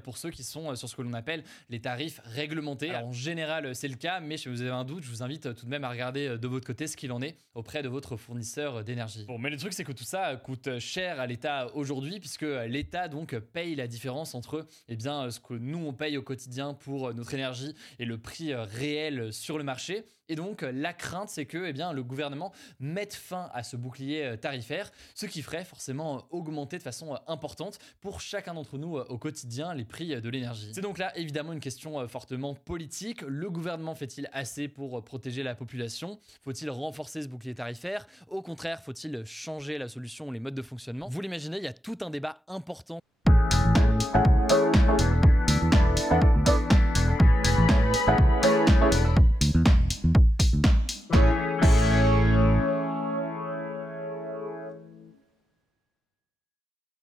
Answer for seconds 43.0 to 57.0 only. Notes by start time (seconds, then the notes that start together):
43.26 A1 E3 A3 C#4 G#4, kick
43.50 E1 E3 A3 C#4 G#4, open hi-hat, tambourine
43.65 A1, tambourine
43.75 A2 E3 A3 C#4 E4 G#4 C#5, kick, snare
43.89 A3 C#4 G#4
44.00 muted fingered electric bass stroke, open hi-hat, tambourine
44.13 A1 A3 C#4 E4 G#4 F#5, tambourine
44.25 C#2, kick
44.38 A3 C#4 G#4
44.49 E3 A3 C#4 E4 G#4 C#5, open hi-hat
44.63 tambourine
44.74 A3 C#4 G#4, kick, snare
44.88 A3 C#4 E4 G#4 C#5
44.98 E1 E3 B3 D4 A4, open hi-hat, tambourine
45.11 B3 D4 A4, tambourine
45.22 E3 B3 D4 A4, kick
45.37 muted fingered electric bass stroke
45.47 D2 E3 B3 D4 A4, open hi-hat, tambourine
45.61 E2, tambourine
45.72 E1 E3 B3 D4 E4 A4 D5, kick, snare
45.85 B3 D4 A4
45.96 muted fingered electric bass stroke, open hi-hat, tambourine
46.10 E2 B3 D4 E4 A4 F#5, tambourine
46.21 B3 D4 E4 A4 D5, kick
46.34 D2 B3 D4 A4
46.45 E3 B3 D4 E4 A4 D5, kick, open hi-hat, tambourine
46.59 tambourine
46.70 E3 B3 D4 A4, kick, snare
46.94 E1 E3 B3 D4 A4, open hi-hat, tambourine
47.08 B3 D4 A4, tambourine
47.19 A1 E3 A3 C#4 G#4 B4 B5, kick, tambourine
47.43 E1 E3 A3 C#4 G#4, open hi-hat, tambourine
47.58 A1, tambourine
47.69 A2 A3 C#4 E4 G#4 C#5, kick, snare
47.82 A3 C#4 G#4
47.93 muted fingered electric bass stroke, open hi-hat, tambourine
48.06 A1 A3 C#4 E4 G#4 F#5, tambourine
48.18 C#2, kick
48.31 A3 C#4 G#4
48.41 E3 A3 C#4 E4 G#4 C#5, open hi-hat, tambourine
48.57 tambourine
48.66 E3 A3 C#4 G#4, kick, snare, tambourine
48.81 A3 C#4 E4 G#4 C#5
48.91 E1 B3 D4 A4, open hi-hat, tambourine
49.05 D4 A4, tambourine
49.17 kick
49.30 muted fingered electric bass stroke
49.41 D2, open hi-hat
49.54 E2
49.65 E1, kick, snare
49.90 muted fingered electric bass stroke, open hi-hat
50.04 E2
50.15 kick
50.39 kick, open hi-hat
50.53 D2
50.64 kick, snare
50.89 open hi-hat
51.09 A1 E3 A3 C#4, kick
51.14 A3 E4 G#4 C#5, snare
51.19 C#4 G#4
51.59 A1 E3 A3 C#4 E4, kick
51.63 G#4 C#5, crash
51.68 C#4 G#4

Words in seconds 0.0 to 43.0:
pour ceux qui sont sur ce que l'on appelle les tarifs réglementés. en général, c'est le cas, mais si vous avez un doute, je vous invite tout de même à regarder de votre côté ce qu'il en est auprès de votre fournisseur d'énergie. Bon, mais le truc c'est que tout ça coûte cher à l'État aujourd'hui puisque l'État donc paye la différence entre eh bien ce que nous on paye au quotidien pour notre énergie et le prix réel sur le marché. Et donc la crainte c'est que eh bien le gouvernement mette fin à ce bouclier tarifaire, ce qui ferait forcément augmenter de façon importante pour chacun d'entre nous au quotidien les prix de l'énergie. C'est donc là évidemment une question fortement politique. Le gouvernement fait-il assez pour protéger la population? Faut-il renforcer ce bouclier tarifaire? Au contraire, faut-il changer la solution ou les modes de fonctionnement? Vous l'imaginez, il y a tout un débat important